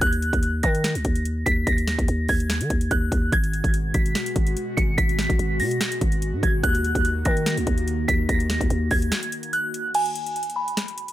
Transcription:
0.01 D#2 F#6, kick, closed hi-hat
0.13 closed hi-hat
0.22 closed hi-hat
0.33 D#2, kick, closed hi-hat
0.43 closed hi-hat
0.63 D#3 A#6, kick, closed hi-hat
0.75 closed hi-hat
0.84 snare, closed hi-hat
0.95 C#2, closed hi-hat
1.05 D#2, kick, closed hi-hat
1.15 closed hi-hat
1.25 closed hi-hat
1.46 D#2 B6, kick, closed hi-hat
1.67 D#2 A#6, kick, closed hi-hat
1.78 closed hi-hat
1.88 snare, closed hi-hat
1.99 D#2, kick, closed hi-hat
2.08 D#2, closed hi-hat
2.29 D#2 G#6, kick, open hi-hat
2.40 closed hi-hat
2.50 snare, closed hi-hat
2.61 D#3, closed hi-hat
2.70 D#2, kick, closed hi-hat
2.81 closed hi-hat
2.91 D#2 F#6, kick, closed hi-hat
3.12 D#2, kick, closed hi-hat
3.32 G#1 B2 G#3 F#4 G#6, kick, closed hi-hat
3.44 closed hi-hat
3.53 closed hi-hat
3.64 G#1, kick, closed hi-hat
3.74 closed hi-hat
3.94 G#1 B6, kick, closed hi-hat
4.06 closed hi-hat
4.15 snare, closed hi-hat
4.26 closed hi-hat
4.36 G#1, kick, closed hi-hat
4.47 closed hi-hat
4.57 closed hi-hat
4.77 G#1 C#7, kick, closed hi-hat
4.98 G#1 B6, kick, closed hi-hat
5.09 closed hi-hat
5.19 snare, closed hi-hat
5.30 G#1, kick, closed hi-hat
5.39 G#1, closed hi-hat
5.60 B2 A#6, open hi-hat
5.71 closed hi-hat
5.81 snare, closed hi-hat
5.92 closed hi-hat
6.01 G#1, kick, closed hi-hat
6.12 closed hi-hat
6.22 closed hi-hat
6.33 G#2
6.43 G#1 G#6, kick, closed hi-hat
6.63 D#2 D#3 A#3 F#6, kick, closed hi-hat
6.75 closed hi-hat
6.84 closed hi-hat
6.95 D#2, kick, closed hi-hat
7.05 closed hi-hat
7.25 D#3 A#6, kick, closed hi-hat
7.37 closed hi-hat
7.46 snare, closed hi-hat
7.57 C#2, closed hi-hat
7.67 D#2, kick, closed hi-hat
7.78 closed hi-hat
7.88 closed hi-hat
8.08 D#2 B6, kick, closed hi-hat
8.29 D#2 A#6, kick, closed hi-hat
8.40 closed hi-hat
8.50 snare, closed hi-hat
8.61 D#2, kick, closed hi-hat
8.70 D#2, closed hi-hat
8.91 D#2 G#6, kick, open hi-hat
9.02 closed hi-hat
9.12 snare, closed hi-hat
9.23 closed hi-hat
9.32 closed hi-hat
9.43 closed hi-hat
9.53 F#6, closed hi-hat
9.74 closed hi-hat
9.94 G#5, closed hi-hat, crash
10.06 closed hi-hat
10.16 closed hi-hat
10.27 closed hi-hat
10.36 closed hi-hat
10.43 closed hi-hat
10.50 closed hi-hat
10.56 B5
10.68 closed hi-hat
10.77 snare, closed hi-hat
10.88 closed hi-hat
10.98 closed hi-hat
11.08 closed hi-hat

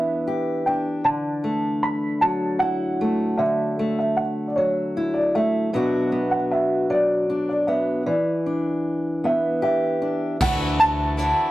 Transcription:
Already playing: E3 B3 D4 E5
0.28 G4
0.66 D4 G5
1.04 D3 A5
1.44 A3
1.83 B5
2.21 F#3 A5
2.59 E4 F#5
3.01 A3
3.38 D3 E5
3.79 A3
3.99 E5
4.17 F#5
4.48 D5
4.56 F#3 C#5
4.97 E4
5.14 D5
5.35 A3 E5
5.73 B2 F#3 B3 D4 F#4
6.12 B3
6.31 F#5
6.51 E5
6.90 F#3 D5
7.30 D4
7.49 D5
7.67 B3 E5
8.06 E3 D5
8.46 D4
9.24 B3 E5
9.62 G4 E5
10.02 D4
10.41 D2 D3 E3 A3 D4 F#4 F#5, kick, crash
10.80 A5, closed hi-hat
11.17 E3 A3 D4 F#4, closed hi-hat

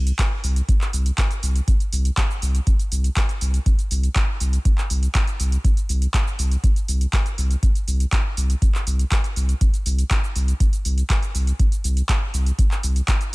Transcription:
Already playing: C2
0.07 closed hi-hat, shaker
0.19 kick, clap, closed hi-hat, shaker
0.44 C2, open hi-hat, shaker
0.56 closed hi-hat, shaker
0.69 kick, closed hi-hat, shaker
0.81 clap, shaker
0.93 C2, open hi-hat, shaker
1.06 closed hi-hat, shaker
1.18 kick, clap, closed hi-hat, shaker
1.31 closed hi-hat, shaker
1.43 C2, open hi-hat, shaker
1.56 closed hi-hat, shaker
1.68 kick, closed hi-hat, shaker
1.80 closed hi-hat, shaker
1.93 C2, open hi-hat, shaker
2.05 closed hi-hat, shaker
2.17 kick, clap, closed hi-hat, shaker
2.31 shaker
2.42 C2, open hi-hat, shaker
2.55 closed hi-hat, shaker
2.67 kick, closed hi-hat, shaker
2.79 closed hi-hat, shaker
2.92 C2, open hi-hat, shaker
3.04 closed hi-hat, shaker
3.17 kick, clap, closed hi-hat, shaker
3.29 closed hi-hat, shaker
3.41 C2, open hi-hat, shaker
3.54 closed hi-hat, shaker
3.66 kick, closed hi-hat, shaker
3.79 closed hi-hat, shaker
3.91 C2, open hi-hat, shaker
4.03 closed hi-hat, shaker
4.16 kick, clap, closed hi-hat, shaker
4.40 C2, open hi-hat, shaker
4.53 closed hi-hat, shaker
4.65 kick, closed hi-hat, shaker
4.78 clap, shaker
4.90 C2, open hi-hat, shaker
5.03 closed hi-hat, shaker
5.15 kick, clap, closed hi-hat, shaker
5.27 closed hi-hat, shaker
5.40 C2, open hi-hat, shaker
5.52 closed hi-hat, shaker
5.64 kick, closed hi-hat, shaker
5.77 closed hi-hat, shaker
5.89 C2, open hi-hat, shaker
6.02 closed hi-hat, shaker
6.14 kick, clap, closed hi-hat, shaker
6.27 shaker
6.39 C2, open hi-hat, shaker
6.51 closed hi-hat, shaker
6.64 kick, closed hi-hat, shaker
6.76 closed hi-hat, shaker
6.88 C2, open hi-hat, shaker
7.01 closed hi-hat, shaker
7.13 kick, clap, closed hi-hat, shaker
7.26 closed hi-hat, shaker
7.38 C2, open hi-hat, shaker
7.51 closed hi-hat, shaker
7.63 kick, closed hi-hat, shaker
7.75 closed hi-hat, shaker
7.88 C2, open hi-hat, shaker
8.00 closed hi-hat, shaker
8.12 kick, clap, closed hi-hat, shaker
8.37 C2, open hi-hat, shaker
8.50 closed hi-hat, shaker
8.62 kick, closed hi-hat, shaker
8.75 clap, shaker
8.87 C2, open hi-hat, shaker
8.99 closed hi-hat, shaker
9.12 kick, clap, closed hi-hat, shaker
9.24 closed hi-hat, shaker
9.36 C2, open hi-hat, shaker
9.49 closed hi-hat, shaker
9.61 kick, closed hi-hat, shaker
9.74 closed hi-hat, shaker
9.86 C2, open hi-hat, shaker
9.99 closed hi-hat, shaker
10.11 kick, clap, closed hi-hat, shaker
10.24 shaker
10.36 C2, open hi-hat, shaker
10.48 closed hi-hat, shaker
10.60 kick, closed hi-hat, shaker
10.73 closed hi-hat, shaker
10.85 C2, open hi-hat, shaker
10.98 closed hi-hat, shaker
11.10 kick, clap, closed hi-hat, shaker
11.23 closed hi-hat, shaker
11.35 C2, open hi-hat, shaker
11.47 closed hi-hat, shaker
11.59 kick, closed hi-hat, shaker
11.72 closed hi-hat, shaker
11.84 C2, open hi-hat, shaker
11.97 closed hi-hat, shaker
12.09 kick, clap, closed hi-hat, shaker
12.34 C2, open hi-hat, shaker
12.46 closed hi-hat, shaker
12.59 kick, closed hi-hat, shaker
12.71 clap, shaker
12.83 C2, open hi-hat, shaker
12.96 closed hi-hat, shaker
13.08 kick, clap, closed hi-hat, shaker
13.21 closed hi-hat, shaker

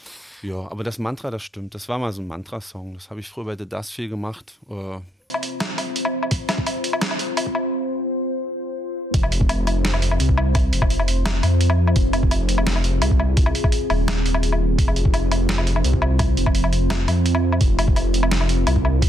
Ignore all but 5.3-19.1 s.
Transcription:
Already playing: C4 F4 C5
5.34 low woodblock
5.43 closed hi-hat
5.60 snare, closed hi-hat, low woodblock
5.78 closed hi-hat, low woodblock
5.96 closed hi-hat
6.05 low woodblock
6.23 low woodblock
6.31 kick, closed hi-hat
6.49 snare, closed hi-hat, low woodblock
6.58 kick
6.67 closed hi-hat, low woodblock
6.84 closed hi-hat
6.93 low woodblock
7.01 snare, open hi-hat
7.11 low woodblock
7.19 closed hi-hat
7.37 closed hi-hat, low woodblock
7.46 kick
7.55 low woodblock
9.14 F1 C4 F4 C5, kick, closed hi-hat
9.23 low woodblock
9.32 closed hi-hat
9.41 kick
9.49 closed hi-hat, low woodblock
9.67 closed hi-hat, low woodblock
9.85 snare, open hi-hat
9.94 low woodblock
10.02 closed hi-hat
10.11 low woodblock
10.20 C2, closed hi-hat
10.29 kick
10.38 low woodblock
10.55 kick, closed hi-hat, low woodblock
10.73 F1, closed hi-hat
10.82 kick, low woodblock
10.90 closed hi-hat
10.99 low woodblock
11.08 closed hi-hat
11.26 snare, closed hi-hat, low woodblock
11.43 F2, closed hi-hat, low woodblock
11.61 closed hi-hat
11.70 low woodblock
11.87 low woodblock
11.96 F1 G#4, kick, closed hi-hat
12.13 closed hi-hat, low woodblock
12.23 kick
12.31 closed hi-hat, low woodblock
12.49 closed hi-hat
12.58 low woodblock
12.67 snare, open hi-hat
12.76 low woodblock
12.84 closed hi-hat
13.02 C2, closed hi-hat, low woodblock
13.11 kick
13.20 low woodblock
13.37 kick, closed hi-hat
13.46 low woodblock
13.55 closed hi-hat
13.64 kick, low woodblock
13.72 closed hi-hat
13.90 D#1, open hi-hat, low woodblock
14.08 snare, closed hi-hat, low woodblock
14.26 closed hi-hat
14.34 low woodblock
14.43 closed hi-hat
14.52 low woodblock
14.78 F1 C5, kick, closed hi-hat
14.88 low woodblock
14.96 closed hi-hat
15.05 kick
15.14 closed hi-hat, low woodblock
15.32 closed hi-hat, low woodblock
15.49 snare, open hi-hat
15.58 low woodblock
15.67 closed hi-hat
15.76 low woodblock
15.84 C2, closed hi-hat
15.93 kick
16.02 low woodblock
16.19 kick, closed hi-hat, low woodblock
16.37 F1, closed hi-hat
16.46 kick, low woodblock
16.55 closed hi-hat
16.64 low woodblock
16.73 closed hi-hat
16.90 snare, closed hi-hat, low woodblock
17.08 F2, closed hi-hat, low woodblock
17.26 closed hi-hat
17.35 low woodblock
17.52 low woodblock
17.61 F1 A#4, kick, closed hi-hat
17.79 closed hi-hat, low woodblock
17.88 kick
17.96 closed hi-hat, low woodblock
18.14 closed hi-hat
18.23 low woodblock
18.31 snare, open hi-hat
18.41 low woodblock
18.49 closed hi-hat
18.67 C2, closed hi-hat, low woodblock
18.76 kick
18.85 low woodblock
19.02 kick, closed hi-hat

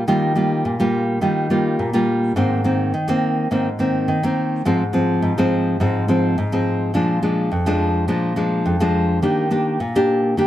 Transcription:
0.08 D#3 G3 A#3 F4
0.35 G3 A#3 F4
0.65 A#2
0.80 G3 A#3 F4
1.21 D#3 G3 A#3 F4
1.50 G3 A#3 F4
1.79 A#2
1.93 G3 A#3 F4
2.36 G#2 D#3 A#3 C4
2.64 D#3 A#3 C4
2.94 D#3
3.08 D#3 A#3 C4
3.51 G#2 D#3 A#3 C4
3.79 D#3 A#3 C4
4.08 D#3
4.23 D#3 A#3 C4
4.65 G#2 F3 G#3 C4
4.93 F3 G#3 C4
5.22 G#2
5.38 F3 G#3 C4
5.80 G#2 F3 G#3 C4
6.08 F3 G#3 C4
6.38 G#2
6.52 F3 G#3 C4
6.94 A#2 F3 G#3 D4
7.23 F3 G#3 D4
7.52 F2
7.66 F3 G#3 D4
8.08 A#2 F3 G#3 D4
8.36 F3 G#3 D4
8.66 F2
8.80 F3 G#3 D4
9.22 D#3 A#3 D4 G4
9.51 A#3 D4 G4
9.80 A#2
9.95 A#3 D4 G4
10.37 D#3 A#3 D4 G4

